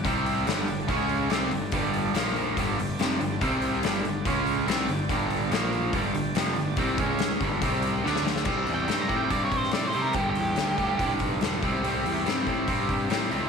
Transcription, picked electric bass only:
\new Staff \with { instrumentName = "Picked electric bass" } { \clef bass \time 4/4 \key g \mixolydian \tempo 4 = 143 c,4 g,,8 g,,8 cis,4 c,8 g,,8 | g,,4 bes,,4 g,,8 g,,8 f,,8 g,,8 | c,4 g,,8 g,,8 cis,4 c,8 g,,8 | g,,4 bes,,4 g,,8 g,,8 f,,8 g,,8 |
c,8 cis,4 g,,8 c,4 d,4 | \key c \lydian c,8 e,8 g,8 a,8 g,8 g,8 a,8 c8 | g,,8 e,8 d,8 d,8 c,8 b,,8 e,,8 c,8 | c,8 e,8 g,8 a,8 g,8 g,8 a,8 cis,8 | }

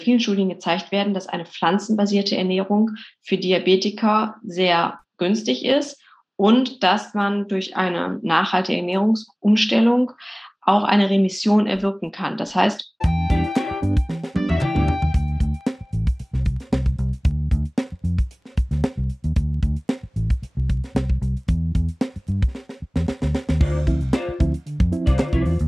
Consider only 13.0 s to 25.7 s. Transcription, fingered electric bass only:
\new Staff \with { instrumentName = "Fingered electric bass" } { \clef bass \time 4/4 \key d \dorian \tempo 4 = 114 e,8 e,16 r8. g,16 r4 e,16 r16 d,16 r16 ees,16 | d,8 d,16 r8. a,,16 r8 c,8 r16 c,8 c,16 r16 | d,8 d,16 r8. f,16 r4 d,16 r16 c,16 r16 ees,16 | d,8 d,16 r8. a,,16 r8 c,8 r16 c,8 c,16 r16 |
e,8 e,16 r8. g,16 r4 e,16 r16 d,16 r16 ees,16 | d,8. c,16 r8 d,16 r8 f,16 r16 c,16 r16 c,16 e,16 ees,16 | }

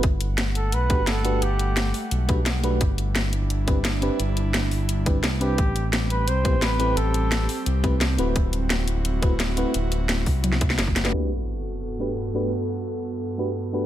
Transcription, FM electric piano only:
\new Staff \with { instrumentName = "FM electric piano" } { \time 4/4 \key g \major \tempo 4 = 173 r2 r8 <a d' fis' g' b'>16 r8. <a d' fis' g' b'>8 | r2 r8 <a d' fis' g' b'>16 r8. <a d' fis' g' b'>8 | r2 r8 <c' d' e' g' b'>16 r8. <c' d' e' g' b'>8 | r2 r8 <c' d' e' g' b'>16 r8. <c' d' e' g' b'>8 |
r2 r8 <a c' e' g' b'>16 r8. <a c' e' g' b'>8 | r2 r8 <a c' e' g' b'>16 r8. <a c' e' fis' b'>8 | r2 r8 <a c' e' fis' b'>16 r8. <a c' e' fis' b'>8 | r2. r8. <a d' fis' g' b'>16~ |
<a d' fis' g' b'>8 r2 <a d' fis' g' b'>16 r8. <a d' fis' g' b'>8 | r2 r8 <a d' fis' g' b'>16 r8. <a d' fis' g' b'>8 | }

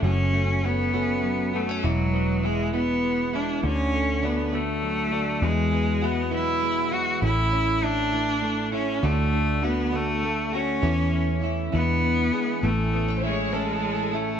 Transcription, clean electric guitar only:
\new Staff \with { instrumentName = "Clean electric guitar" } { \time 6/8 \key a \major \tempo 4. = 67 fis,8 a8 cis'8 a8 fis8 b16 cis'16 | e8 b8 e'8 b8 gis8 e'8 | d8 a8 d'8 a8 fis8 d'8 | e8 b8 fis'8 b8 gis8 fis'8 |
a,8 cis'8 e'4 a8 e'8 | d8 d'8 fis'4 a8 fis'8 | e8 cis'8 e'8 e8 b8 gis'8 | a,8 b16 cis'16 e'8 cis'4 e'8 | }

